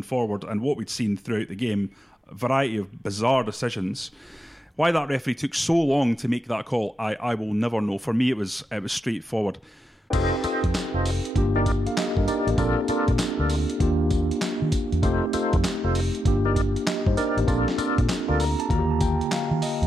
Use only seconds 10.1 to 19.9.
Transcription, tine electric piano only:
10.10 10.32 B4 medium
10.10 10.32 G5 medium
10.15 11.34 G4 medium
10.15 10.23 G#4 medium
10.22 11.38 A4 medium
11.35 11.66 A#3 medium
11.35 11.66 D4 medium
11.35 11.66 F4 medium
11.35 11.67 G4 medium
11.87 11.97 A4 medium
11.87 11.97 F5 medium
11.98 12.17 G4 medium
11.98 12.16 D#5 medium
12.17 12.47 D4 medium
12.17 12.46 A#4 medium
12.48 12.77 A#3 medium
12.48 12.77 G4 medium
12.57 13.78 C4 medium
12.57 13.78 D4 medium
12.57 13.79 F4 medium
12.57 13.79 A4 medium
13.80 15.00 A#3 medium
13.80 15.01 D4 medium
13.80 15.01 F4 medium
13.80 15.01 G4 medium
15.02 16.23 A3 medium
15.02 16.23 C4 medium
15.02 16.24 D#4 medium
15.02 16.24 G4 medium
16.25 16.85 A#3 medium
16.25 16.86 D4 medium
16.25 16.86 F4 medium
16.25 16.87 G4 medium
16.87 17.06 G4 medium
16.87 17.06 D#5 medium
17.06 17.17 D#4 medium
17.06 17.17 C5 medium
17.17 17.37 D4 medium
17.17 17.36 A#4 medium
17.38 17.67 A#3 medium
17.38 17.67 G4 medium
17.47 18.67 C4 medium
17.47 18.68 D4 medium
17.47 18.68 F4 medium
17.47 18.69 A4 medium
18.40 18.59 A#5 medium
18.60 18.70 A5 medium
18.70 19.87 D3 medium
18.70 19.87 A#3 medium
18.70 19.87 F4 medium
18.70 18.80 F#4 medium
18.70 18.89 A#5 medium
18.78 19.87 G4 medium
18.90 19.00 A5 medium
19.01 19.30 G5 medium
19.32 19.60 F5 medium
19.62 19.87 D#5 medium

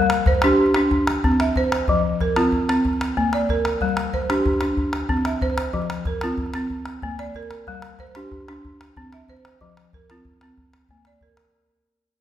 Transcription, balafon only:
0.00 0.27 G3 medium
0.27 0.76 C5 medium
0.44 0.75 D4 medium
0.44 0.92 G4 medium
0.76 0.92 D4 medium
1.24 1.56 C4 medium
1.41 1.89 E5 medium
1.57 1.89 C5 medium
1.89 2.21 F3 medium
2.21 2.69 A#4 medium
2.37 2.68 C4 medium
2.37 2.85 F4 medium
2.69 2.85 C4 medium
3.17 3.49 A#3 medium
3.34 3.82 D5 medium
3.50 3.82 A#4 medium
3.82 4.14 G3 medium
4.14 4.62 C5 medium
4.30 4.60 D4 medium
4.30 4.78 G4 medium
4.62 4.78 D4 medium
5.09 5.42 C4 medium
5.26 5.75 E5 medium
5.42 5.75 C5 medium
5.74 6.06 F3 medium
6.07 6.55 A#4 medium
6.23 6.54 C4 medium
6.23 6.71 F4 medium
6.55 6.71 C4 medium
7.03 7.36 A#3 medium
7.19 7.68 D5 medium
7.36 7.68 A#4 medium
7.68 8.00 G3 medium
8.00 8.48 C5 medium
8.16 8.47 D4 medium
8.16 8.64 G4 medium
8.49 8.65 D4 medium
8.97 9.29 C4 medium
9.14 9.62 E5 medium
9.29 9.61 C5 medium
9.61 9.93 F3 medium
9.94 10.42 A#4 medium
10.11 10.41 C4 medium
10.11 10.58 F4 medium
10.43 10.58 C4 medium
10.91 11.22 A#3 medium
11.07 11.55 D5 medium
11.23 11.55 A#4 medium

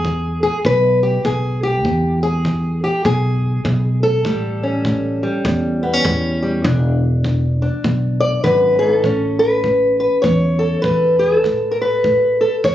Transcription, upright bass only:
0.00 0.47 E2 loud
0.65 1.16 B1 medium
1.25 1.85 B1 medium
1.85 2.87 E2 loud
3.05 3.56 B1 medium
3.65 4.25 B1 loud
4.25 5.27 A1 loud
5.45 5.96 E2 medium
6.05 6.66 E2 loud
6.65 7.67 E1 loud
7.84 8.36 B1 medium
8.44 9.04 G#1 medium
9.04 10.06 A1 loud
10.24 10.75 E2 medium
10.84 11.44 E2 medium
11.44 12.46 A1 loud
12.64 12.74 E2 medium

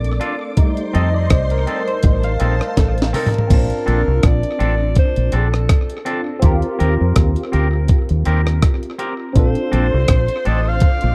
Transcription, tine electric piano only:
0.00 0.53 A3 medium
0.00 0.53 C4 medium
0.00 0.53 D4 medium
0.57 1.63 G3 medium
0.57 1.63 A3 medium
0.57 1.63 D#4 medium
0.95 1.13 D#5 loud
1.14 1.31 D5 medium
1.30 1.51 C5 medium
1.51 1.89 A#4 medium
1.88 2.22 C5 medium
2.24 3.30 F5 loud
3.47 6.01 C4 medium
3.47 3.57 C#4 medium
3.51 6.03 F4 medium
3.51 6.04 A5 medium
3.56 6.05 D4 medium
6.05 6.38 C4 soft
6.05 6.43 D4 soft
6.05 6.41 F4 soft
6.05 6.44 A4 medium
6.39 9.30 C4 medium
6.39 9.31 F4 medium
6.44 9.32 G4 medium
6.44 9.33 A#4 medium
9.33 11.14 C4 medium
9.33 11.14 D4 medium
9.37 11.14 F4 medium
9.37 11.14 A4 medium

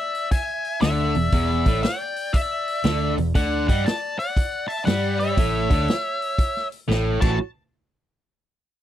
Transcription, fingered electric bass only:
0.82 1.13 D2 medium
1.16 1.32 E1 medium
1.32 1.64 E1 medium
1.66 1.82 A1 medium
2.84 3.16 D2 medium
3.18 3.34 E1 medium
3.35 3.66 D2 medium
3.69 3.84 G2 medium
4.87 5.34 G2 medium
5.37 5.68 A1 medium
5.71 5.87 D2 medium
6.89 7.19 A1 medium
7.22 7.38 A1 loud

